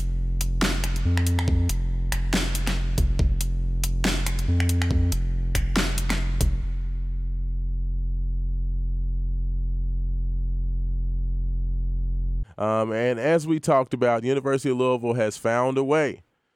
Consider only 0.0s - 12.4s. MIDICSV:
0, 0, Header, 1, 3, 480
1, 0, Start_track
1, 0, Tempo, 428571
1, 1656, Time_signature, 4, 2, 24, 8
1, 13925, End_track
2, 0, Start_track
2, 0, Title_t, "Sub bass"
2, 0, Program_c, 0, 38
2, 0, Note_on_c, 0, 29, 95
2, 1160, Note_off_c, 0, 29, 0
2, 1175, Note_on_c, 0, 41, 95
2, 1880, Note_off_c, 0, 41, 0
2, 1896, Note_on_c, 0, 29, 93
2, 2360, Note_off_c, 0, 29, 0
2, 2377, Note_on_c, 0, 29, 93
2, 3321, Note_off_c, 0, 29, 0
2, 3337, Note_on_c, 0, 29, 97
2, 3560, Note_off_c, 0, 29, 0
2, 3576, Note_on_c, 0, 29, 94
2, 5000, Note_off_c, 0, 29, 0
2, 5017, Note_on_c, 0, 41, 98
2, 5720, Note_off_c, 0, 41, 0
2, 5736, Note_on_c, 0, 29, 94
2, 6200, Note_off_c, 0, 29, 0
2, 6216, Note_on_c, 0, 29, 94
2, 7160, Note_off_c, 0, 29, 0
2, 7176, Note_on_c, 0, 29, 96
2, 7400, Note_off_c, 0, 29, 0
2, 7418, Note_on_c, 0, 29, 83
2, 13925, Note_off_c, 0, 29, 0
2, 13925, End_track
3, 0, Start_track
3, 0, Title_t, "Drums"
3, 457, Note_on_c, 9, 42, 72
3, 569, Note_off_c, 9, 42, 0
3, 696, Note_on_c, 9, 38, 116
3, 808, Note_off_c, 9, 38, 0
3, 938, Note_on_c, 9, 26, 51
3, 938, Note_on_c, 9, 42, 73
3, 1050, Note_off_c, 9, 26, 0
3, 1050, Note_off_c, 9, 42, 0
3, 1075, Note_on_c, 9, 42, 35
3, 1187, Note_off_c, 9, 42, 0
3, 1316, Note_on_c, 9, 26, 53
3, 1417, Note_on_c, 9, 42, 68
3, 1428, Note_off_c, 9, 26, 0
3, 1529, Note_off_c, 9, 42, 0
3, 1555, Note_on_c, 9, 26, 79
3, 1656, Note_on_c, 9, 36, 115
3, 1667, Note_off_c, 9, 26, 0
3, 1768, Note_off_c, 9, 36, 0
3, 1897, Note_on_c, 9, 42, 75
3, 2009, Note_off_c, 9, 42, 0
3, 2377, Note_on_c, 9, 26, 59
3, 2377, Note_on_c, 9, 42, 76
3, 2489, Note_off_c, 9, 26, 0
3, 2489, Note_off_c, 9, 42, 0
3, 2617, Note_on_c, 9, 38, 106
3, 2729, Note_off_c, 9, 38, 0
3, 2856, Note_on_c, 9, 42, 76
3, 2968, Note_off_c, 9, 42, 0
3, 2995, Note_on_c, 9, 26, 60
3, 2995, Note_on_c, 9, 38, 34
3, 2995, Note_on_c, 9, 42, 37
3, 3107, Note_off_c, 9, 26, 0
3, 3107, Note_off_c, 9, 38, 0
3, 3107, Note_off_c, 9, 42, 0
3, 3336, Note_on_c, 9, 36, 98
3, 3336, Note_on_c, 9, 42, 70
3, 3448, Note_off_c, 9, 36, 0
3, 3448, Note_off_c, 9, 42, 0
3, 3576, Note_on_c, 9, 36, 111
3, 3688, Note_off_c, 9, 36, 0
3, 3816, Note_on_c, 9, 42, 77
3, 3928, Note_off_c, 9, 42, 0
3, 4296, Note_on_c, 9, 42, 81
3, 4408, Note_off_c, 9, 42, 0
3, 4536, Note_on_c, 9, 38, 106
3, 4648, Note_off_c, 9, 38, 0
3, 4777, Note_on_c, 9, 26, 49
3, 4777, Note_on_c, 9, 42, 78
3, 4889, Note_off_c, 9, 26, 0
3, 4889, Note_off_c, 9, 42, 0
3, 4915, Note_on_c, 9, 42, 38
3, 5027, Note_off_c, 9, 42, 0
3, 5155, Note_on_c, 9, 26, 50
3, 5255, Note_on_c, 9, 42, 74
3, 5267, Note_off_c, 9, 26, 0
3, 5367, Note_off_c, 9, 42, 0
3, 5395, Note_on_c, 9, 26, 76
3, 5496, Note_on_c, 9, 36, 117
3, 5507, Note_off_c, 9, 26, 0
3, 5608, Note_off_c, 9, 36, 0
3, 5736, Note_on_c, 9, 42, 83
3, 5848, Note_off_c, 9, 42, 0
3, 6216, Note_on_c, 9, 36, 60
3, 6217, Note_on_c, 9, 26, 56
3, 6217, Note_on_c, 9, 42, 78
3, 6328, Note_off_c, 9, 36, 0
3, 6329, Note_off_c, 9, 26, 0
3, 6329, Note_off_c, 9, 42, 0
3, 6457, Note_on_c, 9, 38, 106
3, 6569, Note_off_c, 9, 38, 0
3, 6696, Note_on_c, 9, 42, 79
3, 6808, Note_off_c, 9, 42, 0
3, 6835, Note_on_c, 9, 26, 60
3, 6835, Note_on_c, 9, 38, 36
3, 6835, Note_on_c, 9, 42, 37
3, 6947, Note_off_c, 9, 26, 0
3, 6947, Note_off_c, 9, 38, 0
3, 6947, Note_off_c, 9, 42, 0
3, 7176, Note_on_c, 9, 36, 100
3, 7177, Note_on_c, 9, 42, 79
3, 7288, Note_off_c, 9, 36, 0
3, 7289, Note_off_c, 9, 42, 0
3, 13925, End_track
0, 0, End_of_file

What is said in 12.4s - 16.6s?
Um, and as we talked about, University of Louisville has found a way